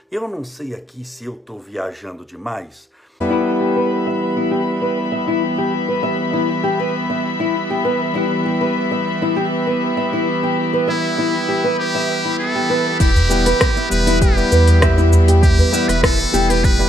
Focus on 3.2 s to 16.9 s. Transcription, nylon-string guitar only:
3.30 3.39 E4 medium
3.61 3.76 G4 medium
3.76 3.90 B4 medium
4.07 4.15 E5 medium
4.37 4.51 E4 medium
4.51 4.60 G4 medium
4.82 4.97 B4 medium
5.12 5.27 E5 medium
5.28 5.42 E4 medium
5.58 5.72 G4 medium
5.89 6.02 B4 medium
6.03 6.32 E5 medium
6.33 6.48 E4 medium
6.64 6.78 G4 medium
6.80 6.93 B4 medium
7.10 7.24 E5 medium
7.40 7.54 E4 medium
7.70 7.83 G4 medium
7.85 8.00 B4 medium
8.15 8.24 E4 medium
8.46 8.61 G4 medium
8.61 8.75 B4 medium
8.91 9.00 E5 medium
9.22 9.36 E4 medium
9.36 9.45 G4 medium
9.67 9.82 B4 medium
9.97 10.12 E5 medium
10.13 10.27 E4 medium
10.43 10.57 G4 medium
10.74 10.87 B4 medium
10.88 11.17 E5 medium
11.18 11.33 E4 medium
11.49 11.63 G4 medium
11.64 11.78 B4 medium
11.95 12.08 E5 medium
12.25 12.39 E4 medium
12.55 12.68 G4 medium
12.70 12.85 B4 medium
13.00 13.09 E4 medium
13.30 13.45 G4 medium
13.46 13.60 B4 medium
13.77 13.85 E5 medium
14.07 14.21 E4 medium
14.21 14.30 G4 medium
14.52 14.67 B4 medium
14.82 14.97 E5 medium
14.98 15.12 E4 medium
15.28 15.42 G4 medium
15.59 15.72 B4 medium
15.73 16.02 E5 loud
16.03 16.18 E4 medium
16.34 16.48 G4 loud
16.49 16.63 B4 loud
16.80 16.89 E5 medium

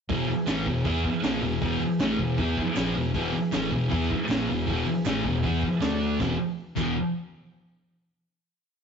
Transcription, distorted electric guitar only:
0.10 0.27 E2 medium
0.10 0.28 B2 medium
0.10 0.29 E3 loud
0.28 muted distorted electric guitar stroke medium
0.47 0.66 A2 medium
0.47 0.66 E3 loud
0.47 0.66 A3 loud
0.67 0.82 E2 soft
0.67 0.82 B2 medium
0.85 1.04 E3 medium
0.85 1.04 B3 loud
0.85 1.04 E4 medium
1.03 muted distorted electric guitar stroke medium
1.22 1.41 A#2 medium
1.22 1.42 F3 loud
1.22 1.42 A#3 medium
1.41 1.57 E2 medium
1.41 1.57 B2 medium
1.61 1.79 E2 medium
1.61 1.80 B2 medium
1.61 1.80 E3 loud
1.80 muted distorted electric guitar stroke medium
2.00 2.18 A2 medium
2.00 2.19 E3 loud
2.00 2.19 A3 loud
2.20 2.35 E2 medium
2.20 2.35 B2 medium
2.38 2.57 E3 medium
2.38 2.57 B3 medium
2.38 2.57 E4 loud
2.58 muted distorted electric guitar stroke medium
2.76 2.95 A#2 medium
2.76 2.95 F3 loud
2.76 2.95 A#3 loud
2.95 3.10 E2 medium
2.95 3.11 B2 medium
3.14 3.32 E2 medium
3.14 3.33 B2 medium
3.14 3.33 E3 medium
3.33 muted distorted electric guitar stroke medium
3.52 3.71 A2 loud
3.52 3.71 E3 loud
3.52 3.72 A3 loud
3.71 3.87 E2 medium
3.71 3.87 B2 medium
3.90 4.09 E3 medium
3.90 4.09 B3 loud
3.90 4.10 E4 loud
4.10 muted distorted electric guitar stroke medium
4.29 4.48 A#2 medium
4.29 4.48 F3 medium
4.29 4.48 A#3 loud
4.48 4.64 E2 medium
4.48 4.64 B2 medium
4.66 4.85 E2 medium
4.66 4.86 B2 medium
4.66 4.86 E3 medium
4.86 muted distorted electric guitar stroke medium
5.06 5.24 A2 medium
5.06 5.24 E3 loud
5.06 5.25 A3 loud
5.25 5.40 E2 medium
5.25 5.40 B2 medium
5.44 5.62 E3 loud
5.44 5.63 B3 loud
5.44 5.63 E4 loud
5.63 muted distorted electric guitar stroke medium
5.81 6.19 D3 loud
5.81 6.19 A3 loud
5.81 6.20 D4 medium
6.20 6.31 E2 medium
6.20 6.32 B2 medium
6.20 6.32 E3 medium
6.76 6.92 E2 medium
6.76 6.92 B2 loud
6.76 6.93 E3 loud

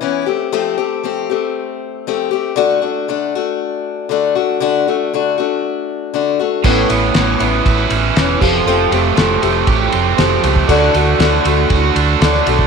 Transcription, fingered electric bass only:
6.64 6.83 A1 medium
6.90 7.08 A1 medium
7.15 7.34 A1 medium
7.40 7.59 A1 medium
7.66 7.84 A1 loud
7.91 8.09 A1 medium
8.16 8.34 E1 loud
8.42 8.60 F1 medium
8.66 8.85 F1 medium
8.91 9.10 F1 medium
9.16 9.35 F1 medium
9.42 9.61 F1 loud
9.67 9.86 A1 medium
9.93 10.12 F1 loud
10.18 10.36 F1 medium
10.43 10.62 C#2 loud
10.69 10.88 D2 loud
10.95 11.13 D2 loud
11.19 11.38 D2 loud
11.45 11.64 D2 loud
11.70 11.89 D2 medium
11.96 12.14 D2 medium
12.21 12.39 D2 loud
12.47 12.65 B1 loud

